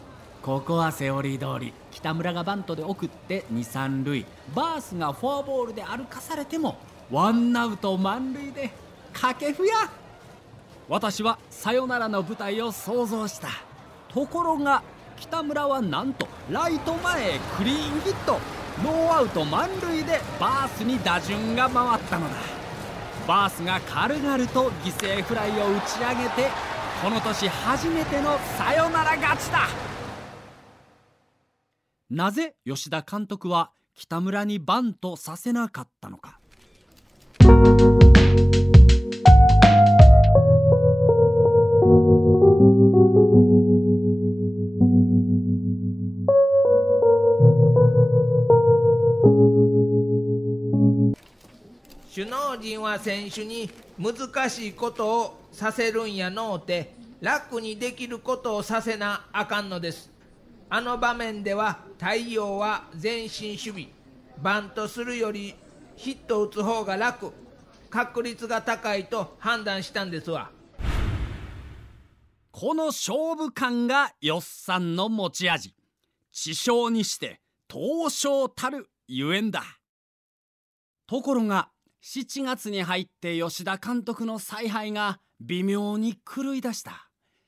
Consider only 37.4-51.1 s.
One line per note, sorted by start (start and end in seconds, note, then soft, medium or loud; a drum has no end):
37.40 37.96 G#1 loud
37.40 40.30 G#3 medium
37.40 40.32 B3 medium
37.40 kick loud
37.40 closed hi-hat medium
37.44 40.35 F#4 medium
37.49 40.37 A#4 medium
37.65 closed hi-hat soft
37.79 closed hi-hat medium
38.01 38.71 F#1 medium
38.01 kick medium
38.01 closed hi-hat soft
38.15 finger snap medium
38.15 snare loud
38.15 closed hi-hat medium
38.37 closed hi-hat soft
38.53 closed hi-hat medium
38.74 38.87 A#1 medium
38.74 kick loud
38.74 closed hi-hat medium
38.89 closed hi-hat medium
39.12 closed hi-hat soft
39.25 39.47 G#1 medium
39.25 39.60 F#5 medium
39.25 kick medium
39.25 closed hi-hat medium
39.49 39.65 G#1 medium
39.49 closed hi-hat soft
39.62 39.96 G#2 medium
39.62 39.97 F5 medium
39.62 finger snap medium
39.62 snare loud
39.62 closed hi-hat medium
39.86 closed hi-hat soft
39.99 40.33 G#1 medium
39.99 40.34 D#5 medium
39.99 kick medium
39.99 closed hi-hat medium
40.24 closed hi-hat soft
40.35 41.43 F#2 soft
40.35 41.44 A#2 medium
40.35 41.44 D#3 soft
40.35 40.70 C#5 loud
40.72 41.11 B4 medium
41.09 41.44 A#4 medium
41.45 41.62 A#4 medium
41.82 42.18 F#2 soft
41.82 42.18 D#3 soft
41.82 42.18 A#3 medium
41.82 42.31 F#4 medium
42.34 42.44 F#4 medium
42.42 42.91 G4 medium
42.59 43.11 A2 medium
42.59 43.11 G3 soft
42.59 43.12 C4 medium
42.94 43.18 F#4 medium
43.16 43.87 G#4 medium
43.33 44.40 G#2 soft
43.33 44.40 F#3 soft
43.33 44.40 B3 medium
44.80 45.14 G#2 soft
44.80 45.14 F#3 soft
44.80 45.14 B3 medium
46.29 46.67 C#5 loud
46.65 47.00 B4 medium
47.02 47.73 A#4 medium
47.39 48.47 A#2 medium
47.39 48.47 B2 soft
47.39 48.47 D#3 soft
47.76 48.47 B4 medium
48.50 49.21 A#4 medium
49.24 50.71 A#2 medium
49.24 50.72 G#3 soft
49.24 50.72 C#4 medium
49.24 51.14 G#4 medium
50.73 51.06 A#2 soft
50.73 51.07 G#3 soft
50.73 51.07 C#4 soft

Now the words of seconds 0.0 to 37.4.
ここはセオリー通り北村がバントで送って23塁。バースがフォアボールで歩かされてもワンアウト満塁で掛布や。私はサヨナラの舞台を想像した。ところが北村はなんとライト前へクリーンヒット。ノーアウト満塁でバースに打順が回ったのだ。バースが軽々と犠牲フライを打ち上げてこの年初めてのサヨナラ勝ちだ。なぜ吉田監督は北村にバントさせなかったのか。